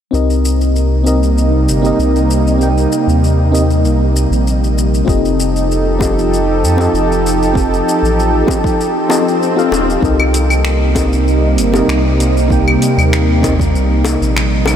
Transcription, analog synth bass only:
0.13 1.69 C2 medium
1.68 1.93 G1 medium
1.99 2.87 C2 medium
3.07 3.86 D#2 medium
3.84 4.26 C2 medium
4.31 5.03 A#1 medium
5.08 6.64 F1 medium
6.63 6.88 F2 medium
6.94 7.82 F1 medium
8.03 8.44 A1 medium
9.72 9.97 D#1 medium
10.03 11.59 C2 loud
11.57 11.82 G1 medium
11.88 12.77 C2 medium
12.98 13.76 D#2 medium
13.75 14.17 C2 medium
14.22 14.75 A#1 medium

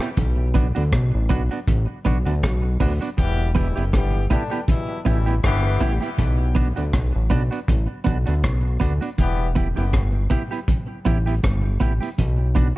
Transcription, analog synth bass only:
0.18 0.72 B1 loud
0.77 0.92 D2 medium
0.93 1.12 B1 loud
1.14 1.29 A1 medium
1.31 1.50 B1 medium
1.68 1.87 A1 loud
2.06 2.25 B1 medium
2.26 2.45 D2 loud
2.44 2.78 B1 medium
2.81 3.00 D2 medium
3.19 3.73 E1 loud
3.77 3.92 F#1 medium
3.94 4.28 G1 medium
5.07 5.41 A1 medium
5.44 5.78 G1 loud
5.81 6.00 A1 medium
6.19 6.73 B1 loud
6.78 6.93 D2 medium
6.94 7.13 B1 medium
7.15 7.30 A1 medium
7.32 7.50 B1 medium
7.69 7.88 A1 medium
8.07 8.26 B1 medium
8.28 8.46 D2 loud
8.45 8.78 B1 medium
8.82 9.00 D2 medium
9.19 9.73 E1 loud
9.78 9.92 F#1 loud
9.94 10.28 G1 medium
11.07 11.41 A1 medium
11.44 11.78 G1 medium
11.81 12.00 A1 medium
12.19 12.73 B1 loud

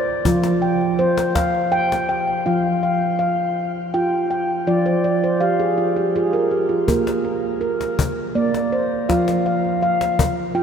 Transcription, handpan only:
0.00 0.25 A#4 medium
0.00 0.62 C5 medium
0.00 0.25 D5 medium
0.25 2.42 F3 medium
0.25 0.99 F4 medium
0.62 1.71 G5 medium
0.99 1.73 C5 medium
1.35 2.45 F5 medium
1.72 2.08 G5 medium
2.09 2.83 G5 medium
2.46 4.64 F3 medium
2.46 3.20 F4 medium
2.46 2.82 F5 soft
2.83 3.18 F5 soft
3.19 3.93 F5 medium
3.94 4.66 F4 medium
3.94 4.29 G5 medium
4.31 5.41 G5 soft
4.67 6.84 F3 medium
4.67 5.41 F4 medium
4.67 5.02 D5 medium
4.86 5.20 C5 medium
5.04 5.39 D5 soft
5.24 5.58 C5 medium
5.40 5.75 G4 medium
5.40 6.15 F5 medium
5.60 5.94 G#4 medium
5.78 6.12 F4 soft
5.96 6.31 G4 medium
6.16 6.68 F4 medium
6.16 6.50 G#4 medium
6.33 6.68 A#4 medium
6.51 6.86 G4 soft
6.69 7.04 F4 soft
6.88 7.62 A#3 medium
6.88 7.24 A#4 medium
7.25 7.60 A#4 soft
7.61 8.35 A#4 medium
8.35 9.09 A#3 medium
8.35 9.46 D5 medium
8.72 9.46 C5 medium
9.09 10.62 F3 medium
9.09 9.83 F4 medium
9.09 9.45 F5 soft
9.46 9.81 F5 soft
9.83 10.56 F5 medium
10.55 10.62 F4 medium
10.55 10.62 G5 medium

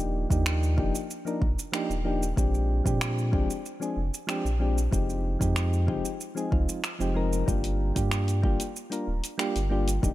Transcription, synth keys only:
0.00 0.26 F3 medium
0.00 0.26 A#3 medium
0.00 0.27 D4 medium
0.00 0.27 D#4 medium
0.00 0.27 G4 medium
0.30 0.74 F3 medium
0.30 0.74 A#3 medium
0.30 0.74 D4 medium
0.30 0.75 D#4 medium
0.30 0.75 G4 medium
0.77 0.94 F3 medium
0.77 0.95 A#3 medium
0.77 0.95 D4 medium
0.77 0.95 D#4 medium
0.77 0.96 G4 loud
1.25 1.42 F3 medium
1.25 1.42 A#3 medium
1.25 1.42 D4 medium
1.25 1.43 D#4 medium
1.25 1.43 A#4 medium
1.72 1.90 F3 medium
1.72 1.90 A#3 medium
1.72 1.91 D4 medium
1.72 1.91 D#4 medium
1.72 1.91 G4 medium
2.04 2.22 F3 medium
2.04 2.22 A#3 medium
2.04 2.23 D4 medium
2.04 2.23 D#4 medium
2.04 2.23 G4 medium
2.36 2.81 F3 medium
2.36 2.81 G#3 medium
2.36 2.82 C4 medium
2.36 2.82 D4 medium
2.36 2.82 G4 medium
2.84 3.29 F3 medium
2.84 3.29 G#3 medium
2.84 3.29 C4 medium
2.84 3.30 D4 medium
2.84 3.30 G4 medium
3.32 3.50 F3 medium
3.32 3.50 G#3 medium
3.32 3.50 C4 medium
3.32 3.50 D4 medium
3.32 3.51 G4 medium
3.80 3.97 F3 medium
3.80 3.97 G#3 medium
3.80 3.98 C4 medium
3.80 3.98 D4 medium
3.80 3.98 G#4 medium
4.27 4.45 F3 medium
4.27 4.45 G#3 medium
4.27 4.46 C4 medium
4.27 4.46 D4 medium
4.27 4.46 G4 loud
4.59 4.77 F3 medium
4.59 4.77 G#3 medium
4.59 4.78 C4 medium
4.59 4.78 D4 medium
4.59 4.78 G4 medium
4.91 5.36 F3 medium
4.91 5.36 G#3 medium
4.91 5.37 C4 medium
4.91 5.37 D#4 medium
4.91 5.37 G4 medium
5.39 5.84 F3 medium
5.39 5.84 G#3 medium
5.39 5.84 C4 medium
5.39 5.85 D#4 medium
5.39 5.85 G4 medium
5.87 6.05 F3 medium
5.87 6.05 G#3 medium
5.87 6.06 C4 medium
5.87 6.06 D#4 medium
5.87 6.06 G4 medium
6.35 6.48 F3 medium
6.35 6.49 G#3 medium
6.35 6.49 C4 medium
6.35 6.49 D#4 medium
6.35 6.49 G#4 medium
6.51 6.78 F3 medium
6.51 6.79 G#3 medium
6.51 6.79 C4 medium
6.51 6.79 D#4 medium
6.51 6.80 F4 medium
6.99 7.11 F3 medium
6.99 7.12 G#3 medium
6.99 7.12 C4 medium
6.99 7.12 D#4 medium
6.99 7.13 G4 medium
7.14 7.43 F3 medium
7.14 7.44 G#3 medium
7.14 7.44 C4 medium
7.14 7.44 D#4 medium
7.14 7.44 A#4 medium
7.46 7.91 G3 medium
7.46 7.92 A#3 medium
7.46 7.92 D4 medium
7.46 7.92 F4 medium
7.46 7.93 G4 medium
7.95 8.39 G3 medium
7.95 8.40 A#3 medium
7.95 8.40 D4 medium
7.95 8.40 F4 medium
7.95 8.40 G4 medium
8.42 8.60 G3 medium
8.42 8.60 A#3 medium
8.42 8.61 D4 medium
8.42 8.61 F4 medium
8.42 8.61 G4 loud
8.90 9.07 G3 medium
8.90 9.08 A#3 medium
8.90 9.08 D4 medium
8.90 9.08 F4 medium
8.90 9.09 A#4 medium
9.38 9.56 G3 medium
9.38 9.56 A#3 medium
9.38 9.56 D4 medium
9.38 9.57 F4 medium
9.38 9.57 G4 loud
9.70 9.88 G3 medium
9.70 9.88 A#3 medium
9.70 9.88 D4 medium
9.70 9.89 F4 medium
9.70 9.89 G4 medium
10.02 10.15 F3 medium
10.02 10.15 A#3 medium
10.02 10.15 D4 medium
10.02 10.15 D#4 medium
10.02 10.15 G4 medium

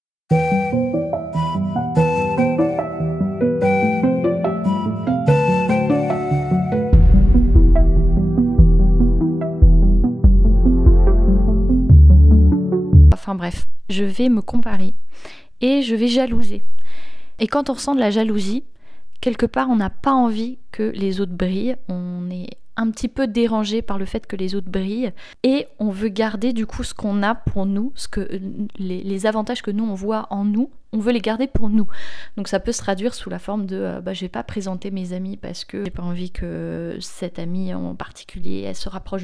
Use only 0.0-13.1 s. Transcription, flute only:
0.31 0.70 G5 loud
1.34 1.54 B5 medium
1.96 2.35 A5 loud
2.38 2.57 G5 medium
2.58 2.78 F#5 medium
3.62 4.01 G5 loud
4.66 4.85 B5 medium
5.27 5.66 A5 loud
5.69 5.89 G5 medium
5.90 6.89 F#5 medium

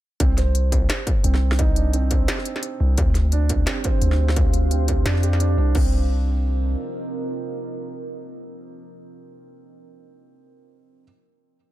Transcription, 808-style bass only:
0.20 0.88 C2 loud
1.24 2.27 C2 loud
2.80 2.96 C2 loud
2.98 3.66 D2 loud
4.02 5.05 D2 medium
5.05 5.56 F2 medium
5.58 5.74 C2 medium
5.75 6.75 C2 loud

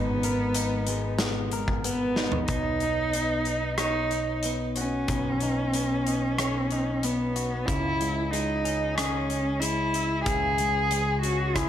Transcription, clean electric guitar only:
0.00 1.53 G#2 medium
0.00 0.88 B3 medium
0.00 0.54 D#4 medium
0.00 0.23 A#4 medium
0.24 1.52 A#4 medium
0.55 2.16 D#4 medium
0.88 2.49 G#3 medium
1.19 1.84 B3 medium
1.53 2.50 A#4 medium
1.85 2.49 B3 medium
2.18 2.50 D#4 medium
2.50 3.14 B3 soft
2.83 3.47 D#4 soft
3.15 4.44 B3 soft
3.48 4.11 D#4 soft
3.80 5.46 C#5 soft
4.13 5.41 D#4 soft
4.46 5.09 B3 soft
4.77 6.39 F#4 soft
5.10 5.73 B3 medium
5.42 6.07 D#4 soft
5.74 7.03 B3 medium
6.08 6.71 D#4 soft
6.40 8.97 C#5 medium
6.72 7.69 D#4 soft
7.04 7.69 B3 soft
7.36 7.69 F#4 medium
7.68 9.30 C#3 medium
8.01 8.32 G#3 soft
8.33 9.61 G#3 medium
8.65 9.30 C#4 soft
8.98 10.60 G#4 medium
9.31 10.92 C#4 soft
9.62 10.59 G#3 medium
9.95 11.57 E4 medium
10.28 11.68 C#3 medium
10.60 10.91 G#3 medium
10.92 11.68 G#3 medium
11.25 11.68 C#4 soft
11.56 11.68 G#4 medium

